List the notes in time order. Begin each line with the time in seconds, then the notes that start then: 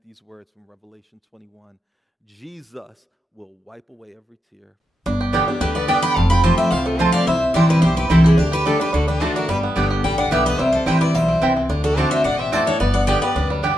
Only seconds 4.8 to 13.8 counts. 5.06 G1 G2 D4
5.21 G4
5.33 D3 G3 B3 G4 D5 G5
5.48 B3 D4 G4
5.60 D2 D3 G4 B4
5.75 B3 B4 D5
5.88 D3 G3 B3 D4 G4 D5 G5
6.02 G4 G5 B5
6.16 F1 F2 C4 F5 A5
6.30 F4 G5 B5
6.43 F3 A3 C4 F4 G4 C5 G5 A5
6.58 C4 C5 E5
6.71 C2 C3 F4 C5 F5
6.86 A3 F4 A4
6.98 F3 A3 C4 F4 A4 C5 A5
7.12 G4 D5 F5
7.27 C2 C3 E4 C5 E5
7.54 A1 E3 G3 C4 E4 G4 C5 D5 G5
7.69 E4 G4 B4
7.82 B1 G2 G4 C5
7.96 C4 G4 B4
8.10 C2 E3 G3 C4 E4 A4 C5 G5
8.24 E4 G4 G#4
8.38 D2 D3 D4 G4
8.52 G4 B4
8.65 D3 G3 A3 D4 G4 A4 D5 A5
8.80 D4 G4 B4
8.93 D2 D3 D4 F#4 A4
9.08 D4 G4 B4
9.20 D3 A3 D4 F#4 A4 C5 D5 A5
9.36 D4 F#4 A#4
9.48 G1 G2 G3 G4 B4
9.63 B3
9.76 G1 D3 G3 B3 D4 G4 D5 G5
9.91 G4
10.04 A1 D3 G3 D5 G5
10.17 D4 D5 F#5
10.31 B1 D3 G3 B3 G4 B4 D5 E5 G5
10.46 B3 B4 D#5
10.59 C2 C3 G3 C5 E5
10.72 A4 C5
10.86 A1 E3 G3 C4 E4 G4 B4 C5 G5
11.01 E4 B4 D5
11.14 B1 B2 G3 C5 E5
11.28 C4
11.42 C2 C3 E3 C4 E4 C5 G5
11.57 C4
11.69 D2 D3 D4
11.84 D4 F#4 A4
11.97 D3 A3 C4 F#4 A4 C5 D5 A5
12.11 D4 C5 E5
12.24 A1 B2 D4 D5 F#5
12.39 C4 E5 G5
12.52 A2 C4 D4 F#4 C5 D5 E5 A5
12.67 D4 A4 C#5
12.80 G1 G2 B3 B4 D5
12.93 D4 D5 F#5
13.06 D3 G3 B3 G4 D5 G5
13.21 B3 G4 B4 D5
13.35 D2 F#2 D4
13.50 G3
13.63 G2 B3 D4 G4 D5 G5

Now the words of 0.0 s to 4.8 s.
these words from Revelation 21. Jesus will wipe away every tear